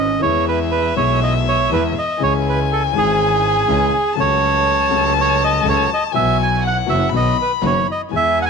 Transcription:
0.00 0.13 G#1 loud
0.00 0.13 G#1 medium
0.00 0.13 G#2 medium
0.00 0.12 E3 medium
0.00 0.13 B3 medium
0.00 0.13 C#4 loud
0.00 0.14 C#4 medium
0.00 0.20 C#4 medium
0.00 0.13 E4 medium
0.00 0.14 G#4 medium
0.00 0.13 B4 loud
0.00 0.21 D#5 loud
0.20 0.92 E2 medium
0.20 0.93 E2 medium
0.20 0.93 E3 medium
0.20 0.92 G#3 medium
0.20 0.93 B3 medium
0.20 0.92 E4 medium
0.20 0.93 G#4 medium
0.20 0.94 G#4 medium
0.20 0.45 C#5 loud
0.20 2.16 E5 medium
0.49 0.59 B4 medium
0.71 0.95 B4 medium
0.94 1.67 B1 medium
0.94 1.68 B1 loud
0.94 1.67 B2 medium
0.94 1.66 E3 medium
0.94 1.67 G#3 medium
0.94 1.67 B3 medium
0.94 1.68 B3 medium
0.94 1.67 E4 medium
0.94 1.67 G#4 medium
0.94 1.20 C#5 medium
0.98 1.68 G#4 medium
1.23 1.34 D#5 medium
1.48 1.70 C#5 medium
1.70 1.91 E2 medium
1.70 1.92 E2 loud
1.70 1.92 E3 medium
1.70 1.92 G#3 medium
1.70 1.91 B3 medium
1.70 1.92 B3 medium
1.70 1.92 E4 medium
1.70 1.92 G#4 medium
1.70 1.84 B4 medium
1.99 2.23 D#5 medium
2.18 2.90 C#2 medium
2.18 2.91 C#2 loud
2.18 2.91 C#3 medium
2.18 2.89 E3 medium
2.18 2.90 G#3 medium
2.18 2.91 C#4 medium
2.18 2.90 E4 medium
2.18 2.91 G#4 medium
2.18 4.13 G#5 loud
2.23 2.33 C#5 loud
2.49 2.59 B4 medium
2.72 2.83 A4 medium
2.92 3.64 G#1 medium
2.92 3.65 G#1 loud
2.92 3.64 G#2 medium
2.92 3.63 E3 medium
2.92 3.64 G#3 medium
2.92 3.64 C#4 medium
2.92 3.64 E4 medium
2.92 3.64 G#4 loud
2.92 3.65 G#4 medium
2.98 4.15 G#4 loud
3.68 3.89 C#2 medium
3.68 3.89 C#2 loud
3.68 3.89 C#3 loud
3.68 3.89 E3 medium
3.68 3.89 G#3 medium
3.68 3.89 C#4 medium
3.68 3.89 E4 medium
3.68 3.89 G#4 medium
4.15 4.87 C#2 medium
4.15 4.88 C#2 medium
4.15 4.87 C#3 medium
4.15 4.86 F#3 medium
4.15 4.87 A3 medium
4.15 4.87 C#4 medium
4.15 4.87 F#4 medium
4.15 4.88 A4 loud
4.15 6.14 A5 loud
4.19 4.88 A4 medium
4.19 5.13 C#5 loud
4.89 5.61 C#2 medium
4.89 5.61 C#2 loud
4.89 5.61 C#3 loud
4.89 5.60 F#3 medium
4.89 5.61 A3 medium
4.89 5.61 C#4 medium
4.89 5.61 F#4 medium
4.89 5.61 A4 loud
4.89 5.62 A4 medium
5.21 5.43 C#5 loud
5.44 5.67 D#5 loud
5.63 5.85 C#2 medium
5.63 5.85 C#2 loud
5.63 5.85 C#3 medium
5.63 5.85 F#3 medium
5.63 5.85 A3 medium
5.63 5.85 C#4 medium
5.63 5.85 F#4 medium
5.63 5.85 A4 medium
5.63 5.85 A4 loud
5.69 5.90 C#5 loud
5.94 6.04 D#5 loud
6.12 6.84 B1 medium
6.12 6.84 B2 loud
6.12 6.83 E3 medium
6.12 6.84 F#3 medium
6.12 6.84 B3 medium
6.12 6.84 E4 medium
6.12 6.84 F#4 medium
6.12 6.38 E5 loud
6.12 6.62 G#5 loud
6.16 6.85 F#4 medium
6.43 6.64 G#5 loud
6.62 7.12 F#5 medium
6.67 6.77 F#5 loud
6.86 7.08 F#1 medium
6.86 7.09 F#1 loud
6.86 7.08 F#2 medium
6.86 7.08 E3 medium
6.86 7.08 F#3 medium
6.86 7.08 B3 medium
6.86 7.08 E4 medium
6.86 7.08 F#4 medium
6.86 7.09 F#4 medium
6.86 7.11 E5 medium
7.10 7.33 B1 medium
7.10 7.34 B1 loud
7.10 7.33 B2 medium
7.10 7.33 D#3 medium
7.10 7.33 F#3 medium
7.10 7.33 B3 medium
7.10 7.33 D#4 medium
7.10 7.33 F#4 medium
7.10 7.85 B5 loud
7.16 7.37 D#5 loud
7.42 7.52 B4 medium
7.62 7.83 F#1 medium
7.62 7.83 F#2 medium
7.62 7.83 D#3 medium
7.62 7.83 F#3 medium
7.62 7.83 B3 medium
7.62 7.83 D#4 medium
7.62 7.83 F#4 medium
7.66 7.87 C#5 medium
7.92 8.02 D#5 medium
8.09 8.49 E2 medium
8.09 8.11 E3 medium
8.09 8.49 E3 medium
8.09 8.49 G#3 medium
8.09 8.49 B3 medium
8.09 8.49 E4 medium
8.09 8.49 G#4 medium
8.09 8.49 G#5 loud
8.13 8.49 G#4 medium
8.13 8.39 E5 loud
8.42 8.45 F#5 loud
8.42 8.49 G#5 medium

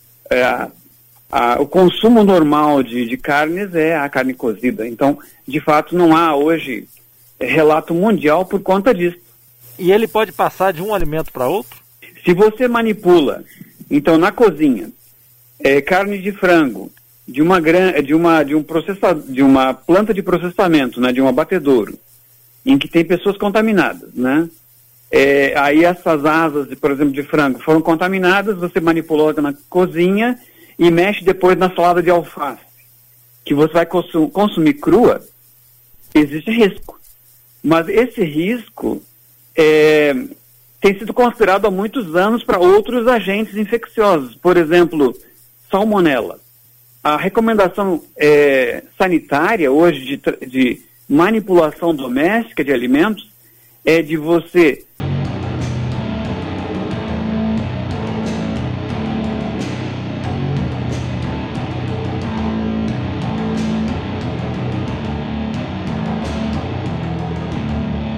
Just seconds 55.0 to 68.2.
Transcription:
55.00 55.23 F#1 loud
55.00 55.23 F#2 medium
55.00 55.24 C#3 loud
55.00 55.24 F#3 loud
55.00 55.26 F#3 medium
55.24 55.88 B0 loud
55.24 55.90 B1 medium
55.24 55.91 F#2 loud
55.24 55.91 B2 loud
55.24 kick loud
55.24 floor tom medium
55.43 floor tom medium
55.59 snare medium
55.59 mid tom medium
55.91 56.23 D1 loud
55.91 56.24 D2 medium
55.91 56.24 A2 medium
55.91 56.24 D3 loud
55.91 kick loud
55.91 floor tom medium
56.24 56.87 B0 medium
56.24 56.91 B1 medium
56.24 56.91 F#2 loud
56.24 56.91 B2 loud
56.24 kick loud
56.24 floor tom medium
56.42 floor tom medium
56.58 floor tom medium
56.75 floor tom medium
56.91 57.54 A1 medium
56.91 57.56 A2 medium
56.91 57.56 E3 medium
56.91 57.57 A3 loud
56.91 kick loud
57.08 floor tom medium
57.08 mid tom medium
57.57 57.88 B0 medium
57.57 57.89 B1 loud
57.57 57.90 F#2 loud
57.57 57.90 B2 loud
57.57 kick loud
57.57 floor tom medium
57.90 58.53 A1 medium
57.90 58.56 A2 loud
57.90 58.56 E3 loud
57.90 58.56 A3 loud
57.90 kick loud
57.90 floor tom medium
58.07 floor tom medium
58.23 snare medium
58.23 mid tom medium
58.56 58.88 B0 loud
58.56 58.89 B1 medium
58.56 58.89 F#2 medium
58.56 58.90 B2 loud
58.56 kick loud
58.56 floor tom medium
58.89 59.53 D1 medium
58.89 59.55 D2 loud
58.89 59.55 A2 medium
58.89 59.55 D3 loud
58.89 kick loud
58.89 floor tom medium
59.06 floor tom medium
59.24 floor tom medium
59.41 floor tom medium
59.55 60.19 B0 medium
59.55 60.21 B1 medium
59.55 60.21 F#2 medium
59.55 60.22 B2 loud
59.59 snare medium
60.22 60.54 F#1 loud
60.22 60.55 F#2 medium
60.22 60.55 C#3 loud
60.22 60.55 F#3 loud
60.22 kick medium
60.22 floor tom medium
60.56 61.19 B0 medium
60.56 61.22 B1 medium
60.56 61.22 F#2 loud
60.56 61.22 B2 loud
60.56 kick loud
60.56 floor tom medium
60.56 mid tom medium
60.72 floor tom medium
60.90 snare medium
60.90 mid tom medium
61.22 61.54 D1 loud
61.22 61.55 D2 medium
61.22 61.55 A2 medium
61.22 61.55 D3 loud
61.22 kick loud
61.22 floor tom medium
61.55 62.18 B0 loud
61.55 62.21 B1 medium
61.55 62.22 F#2 medium
61.55 62.22 B2 loud
61.55 kick loud
61.55 floor tom medium
61.71 floor tom medium
61.88 floor tom medium
62.05 floor tom medium
62.22 62.84 A1 medium
62.22 62.87 A2 medium
62.22 62.88 E3 medium
62.22 62.88 A3 loud
62.22 kick loud
62.38 floor tom medium
62.38 mid tom medium
62.87 63.20 B0 medium
62.87 63.19 B1 loud
62.87 63.19 F#2 loud
62.87 63.20 B2 loud
62.87 kick loud
62.87 floor tom medium
63.20 63.84 A1 medium
63.20 63.86 A2 medium
63.20 63.86 E3 loud
63.20 63.87 A3 loud
63.20 kick medium
63.20 floor tom medium
63.38 floor tom medium
63.55 snare medium
63.55 mid tom medium
63.87 64.19 B0 medium
63.87 64.20 B1 medium
63.87 64.20 F#2 medium
63.87 64.20 B2 medium
63.87 kick loud
63.87 floor tom medium
64.21 64.52 E1 loud
64.21 64.53 E2 loud
64.21 64.53 B2 loud
64.21 64.54 E3 loud
64.21 kick medium
64.21 floor tom medium
64.39 floor tom medium
64.53 64.86 B0 medium
64.53 64.85 B1 medium
64.53 64.84 F#2 medium
64.53 64.85 B2 loud
64.53 floor tom medium
64.72 floor tom medium
64.85 65.50 D1 medium
64.85 65.52 D2 medium
64.85 65.52 A2 medium
64.85 65.52 D3 loud
64.85 kick loud
65.05 floor tom medium
65.05 mid tom medium
65.53 65.85 B0 medium
65.53 65.86 B1 medium
65.53 65.86 F#2 medium
65.53 65.86 B2 loud
65.53 kick loud
65.53 floor tom medium
65.86 66.18 A1 loud
65.86 66.19 A2 loud
65.86 66.19 E3 medium
65.86 66.19 A3 loud
65.86 kick loud
65.86 floor tom medium
66.06 floor tom medium
66.19 66.51 D1 medium
66.19 66.52 D2 medium
66.19 66.52 A2 medium
66.19 66.52 D3 loud
66.19 mid tom medium
66.24 snare medium
66.53 66.84 B0 medium
66.53 66.85 B1 medium
66.53 66.86 F#2 medium
66.53 66.86 B2 loud
66.53 kick loud
66.53 floor tom medium
66.86 67.48 E1 medium
66.86 67.52 E2 loud
66.86 67.52 B2 loud
66.86 67.52 E3 loud
66.86 kick loud
66.86 floor tom medium
67.03 floor tom medium
67.19 floor tom medium
67.36 floor tom medium
67.52 68.14 D1 loud
67.52 68.18 D2 medium
67.52 68.18 A2 loud
67.52 68.18 D3 loud
67.52 kick loud
67.69 floor tom medium
67.69 mid tom medium

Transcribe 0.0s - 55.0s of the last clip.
é, a, a, o consumo normal de, de carnes é a carne cozida. Então, de fato, não há hoje relato mundial por conta disso. E ele pode passar de um alimento para outro? Se você manipula, então na cozinha, é, carne de frango de uma de uma de um processa, de uma planta de processamento, né, de um abatedouro, em que tem pessoas contaminadas, né? É, aí essas asas, de, por exemplo, de frango foram contaminadas, você manipulou na cozinha e mexe depois na salada de alface, que você vai consum consumir crua, existe risco. Mas esse risco é, tem sido considerado há muitos anos para outros agentes infecciosos, por exemplo, salmonela. A recomendação é, sanitária hoje de, de manipulação doméstica de alimentos é de você